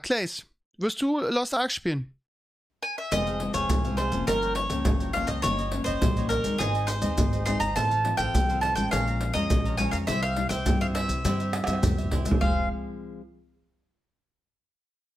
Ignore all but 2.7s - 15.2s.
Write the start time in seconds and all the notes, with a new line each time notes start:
2.82 G#5
2.98 E5
3.11 F1 F2 F3 G#3 C4 F4 G#4 C5 D#5 F5, pandeiro, maracas, surdo
3.26 G#4 C5 F5, pandeiro, maracas
3.40 F3 G#3 C4, muted cavaquinho stroke, pandeiro
3.54 F1 G#4 C5 C#5 F5, pandeiro, maracas, surdo
3.69 C2 C3, pandeiro, maracas, surdo
3.85 F3 G#3 C4 G#4 C5 F5, pandeiro, maracas, surdo
3.97 F4 G#4 C5 F5, pandeiro
4.12 F1 F3 A#3 C#4, pandeiro, maracas, surdo
4.27 G1 G2 F4 A#4 C#5 G5, pandeiro, maracas, surdo
4.42 A#4 C#5 G5, pandeiro, maracas
4.55 C#5, muted cavaquinho stroke, pandeiro
4.69 C#2 F3 A#3 C#4 A#4 C#5 G5, pandeiro, maracas, surdo
4.85 G1 G2, pandeiro, maracas, surdo
5.00 A#4 C#5 G5, pandeiro, maracas
5.13 F3 A#3 C#4 F4 A#4 C#5 F5 G5, pandeiro
5.27 C#2 A#4 C#5 D#5 G5, pandeiro, maracas
5.42 G1 G2 D#3 A#3 C#4 D#4 G4 C#5 D#5, pandeiro, maracas, surdo
5.59 G4 C#5 D#5, pandeiro, maracas
5.72 D#3 A#3 C#4, muted cavaquinho stroke, pandeiro
5.84 G1 C5 C#5 D#5, pandeiro, maracas, surdo
5.89 G4
6.02 A#1 G2, pandeiro, maracas, surdo
6.17 D#3 A#3 C#4 G4 C#5 D#5, pandeiro, maracas, surdo
6.29 D#4 G4 A#4 C#5 D#5, pandeiro, maracas
6.44 D#2 G#3 C4 D#4, pandeiro, maracas, surdo
6.58 G#1 G#2 D#4 G#4 C5 D#5, pandeiro, maracas, surdo
6.75 G#4 C5 D#5, pandeiro, maracas
6.87 C5, muted cavaquinho stroke, pandeiro, maracas
7.02 D#2 G#3 C4 D#4 G#4 C5 D#5, pandeiro, maracas, surdo
7.18 G#1 D#3, pandeiro, maracas, surdo
7.33 G#4 C5 D#5, pandeiro, maracas
7.45 G#3 C4 D#4 G#4 C5 D#5 C6, pandeiro, maracas
7.59 G1 G#4 C5 D#5 A#5, pandeiro, maracas
7.75 A1 A2 F3 C4 F4 A4 C5 F5 A5, pandeiro, maracas, surdo
7.90 A4 C5 F5, pandeiro, maracas
8.04 F3 C4 F4, muted cavaquinho stroke, pandeiro
8.17 A1 A4 C5 F5 G5, pandeiro, maracas, surdo
8.34 C2 A2, pandeiro, maracas, surdo
8.49 F3 C4 F4 A4 C5 F5, pandeiro, maracas, surdo
8.61 F4 A4 C5 F5 A5, pandeiro
8.75 A1 G#3 C#4 F4 G5, pandeiro, maracas, surdo
8.91 A#1 A#2 G#4 C#5 F5 A#5, pandeiro, maracas, surdo
9.08 C#5 F5 A#5, pandeiro, maracas
9.21 muted cavaquinho stroke, pandeiro
9.33 F2 G#3 C#4 F4 C#5 D#5 F5 A#5, pandeiro, maracas, surdo
9.50 A#1 F3, pandeiro, maracas, surdo
9.65 C#5 F5 A#5, pandeiro, maracas
9.77 G#3 C#4 F4 G#4 C#5 F5 G#5 A#5, pandeiro, maracas, surdo
9.91 F2 C#5 F5 A#5, pandeiro, maracas
10.07 C2 C3 G3 C4 E4 G4 C5 E5, pandeiro, maracas, surdo
10.23 G4 C5 E5 F5, pandeiro, maracas
10.36 G3 C4 E4, muted cavaquinho stroke, pandeiro
10.49 C2 G4 C5 E5 G5, pandeiro, maracas, surdo
10.66 G2 G3 C4 E4, pandeiro, maracas, surdo
10.81 G3 C4 E4 G4 C5 E5 F5, pandeiro, maracas, surdo
10.94 E4 G4 C5 E5, pandeiro
11.09 C2, pandeiro, maracas, surdo
11.24 G2 C3 G3 C4 E4 G4 C5 E5, pandeiro, maracas, surdo
11.40 G4 C5 E5, pandeiro, maracas
11.53 muted cavaquinho stroke, pandeiro, tamborim
11.64 G2 G3 C4 E5, pandeiro, tamborim, maracas, surdo
11.68 E4 G4 C5
11.73 tamborim
11.83 C2 G3, surdo, pandeiro, maracas
11.98 G4 C5 E5, pandeiro, maracas
12.02 surdo
12.11 E4 G4 C5 E5, pandeiro, surdo
12.25 E2 G#3 C4 F4 G4 C5 E5, pandeiro, maracas
12.31 surdo
12.40 F1 F3 G#3 C4 F4 G#4 C5 F5, surdo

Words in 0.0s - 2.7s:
Clays, wirst du Lost Ark spielen?